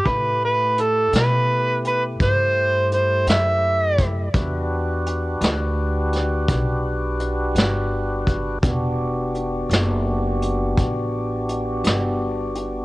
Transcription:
<<
  \new Staff \with { instrumentName = "Harmonica" } { \time 12/8 \key e \minor \tempo 4. = 56 b'8 b'8 a'8 b'4 b'8 c''4 c''8 e''4 r8 | r1. | r1. | }
  \new Staff \with { instrumentName = "Tonewheel organ" } { \time 12/8 \key e \minor <a e' g'>1. | <d' fis' g' b'>1. | <b d' fis' g'>1. | }
  \new Staff \with { instrumentName = "Upright bass" } { \clef bass \time 12/8 \key e \minor a,4. b,4. g,4. fis,4. | e,4. d,4. b,,4. g,,4. | e,,4. fis,,4. a,,4. g,,4. | }
  \new DrumStaff \with { instrumentName = "Drums" } \drummode { \time 12/8 <hh bd>4 hh8 <hh sn>4 hh8 <hh bd>4 hh8 <hh sn>4 <hh bd>8 | <hh bd>4 hh8 <hh sn>4 <hh sn>8 <hh bd>4 hh8 <hh sn>4 <hh bd>8 | <hh bd>4 hh8 <hh sn>4 hh8 <hh bd>4 hh8 <hh sn>4 hh8 | }
>>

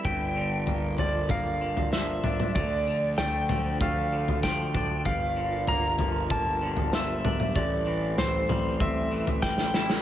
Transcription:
<<
  \new Staff \with { instrumentName = "Electric slide guitar" } { \time 4/4 \key g \dorian \tempo 4 = 96 g''4. d''8 f''4 e''4 | d''4 g''4 f''4 g''4 | f''4 bes''4 a''4 e''4 | d''4 c''4 e''4 g''4 | }
  \new Staff \with { instrumentName = "Analog synth pad" } { \time 4/4 \key g \dorian << { <f' bes'>1 | <d' a'>1 | <f' bes'>1 | <c' a'>1 | } \\ { g1 | f1 | g1~ | g1 | } >> }
  \new Staff \with { instrumentName = "Clean electric guitar" } { \clef bass \time 4/4 \key g \dorian g,8 d8 bes8 f8 bes8 d8 f8 d'8 | d8 d8 a8 f8 a8 d8 f8 d'8 | g,8 d8 bes8 f8 bes8 d8 f8 d'8 | a,8 e8 c'8 g8 c'8 e8 g8 e'8 | }
  \new Staff \with { instrumentName = "Picked electric bass" } { \clef bass \time 4/4 \key g \dorian g,,1 | d,1 | g,,1 | a,,1 | }
  \new DrumStaff \with { instrumentName = "Drums" } \drummode { \time 4/4 <bd tomfh>4 tomfh8 tomfh8 <bd tomfh toml>8. tomfh16 sn8 <tomfh toml>16 toml16 | <bd tomfh>4 <sn tomfh>8 <tomfh toml>8 <bd tomfh>8. tomfh16 <bd sn>8 <bd tomfh toml>8 | <bd tomfh>4 tomfh8 tomfh8 <bd tomfh toml>8. tomfh16 sn8 <tomfh toml>16 toml16 | <bd tomfh>4 <sn tomfh>8 <tomfh toml>8 <bd tomfh>8. tomfh16 <bd sn>16 sn16 sn16 sn16 | }
>>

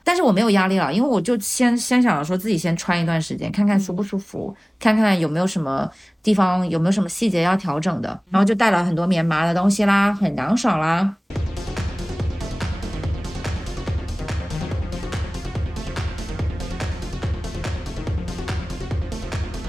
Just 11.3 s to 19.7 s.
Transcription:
<<
  \new Staff \with { instrumentName = "Synth arpeggio sound" } { \clef bass \time 4/4 \tempo 4 = 143 f16 f16 f16 ges'16 ges16 f16 f'16 ges'16 f16 f16 a16 r16 ges16 f16 a16 ees16 | f16 f16 f16 ges'16 ges16 f16 f'16 ges'16 f16 f16 r16 ees16 ees16 f16 ees16 ges16 | f16 f16 f16 ges'16 ges16 f16 f'16 ges'16 f16 f16 a16 f16 ges16 f16 a16 ees16 | f16 f16 f16 ges'16 ges16 f16 f'16 ges'16 f16 f16 a16 f16 ges16 f16 a16 ees16 |
f16 f16 f16 ges'16 ges16 f16 f'16 ges'16 f16 f16 a16 f16 ges16 f16 a16 ees16 | }
  \new Staff \with { instrumentName = "Analog synth bass" } { \clef bass \time 4/4 r16 f,,16 f,,16 f,,16 r16 f,,16 f,,16 f,,16 r16 f,,16 f,,16 f,,16 r16 f,,16 f,,16 ges,,16 | r16 f,,16 f,,16 f,,16 r16 f,,16 f,,16 f,,16 r16 f,,16 ees,,16 f,,16 r16 f,16 f,,16 f,16 | r16 f,,16 f,,16 f,,16 r16 f,,16 f,,16 f,,16 r16 f,,16 f,,16 f,,16 r16 f,,16 f,,16 ges,,16 | r16 f,,16 f,,16 f,,16 r16 f,,16 f,,16 f,,16 r16 f,,16 f,,16 ees,,16 r16 f,,16 f,,16 f,,16 |
r16 f,,16 f,,16 f,,16 r16 f,,16 f,,16 f,,16 r16 f,,16 f,,16 f,,16 r16 f,,16 f,,16 ges,,16 | }
  \new DrumStaff \with { instrumentName = "Drums" } \drummode { \time 4/4 <hh bd cymr>8 <hho cymr>16 hh16 <hc hh bd cymr>8 <hho cymr>16 hh16 <hh bd cymr>8 <hho cymr>16 hh16 <hc hh bd cymr>8 <hho cymr>16 hh16 | <hh bd cymr>8 <hho cymr>16 hh16 <hc hh bd cymr>16 hho16 <hho cymr>16 hh16 <hc hh bd cymr>8 <hho cymr>16 hh16 <hc hh bd>8 <hho cymr>16 hh16 | <hh bd cymr>8 <hho cymr>16 hh16 <hc hh bd>8 <hho cymr>16 hh16 <hh bd cymr>8 <hho cymr>16 hh16 <hc hh bd cymr>8 <hho cymr>16 hh16 | <hh bd cymr>8 <hho cymr>16 hh16 <hc hh bd cymr>16 hho16 <hho cymr>16 hh16 <hc hh bd cymr>8 <hho cymr>16 hh16 <hc hh bd cymr>8 <hho cymr>16 hh16 |
<hh bd cymr>8 <hho cymr>16 hh16 <hc hh bd cymr>8 <hho cymr>16 hh16 <hh bd cymr>8 <hho cymr>16 hh16 <hc hh bd cymr>8 <hho cymr>16 hh16 | }
>>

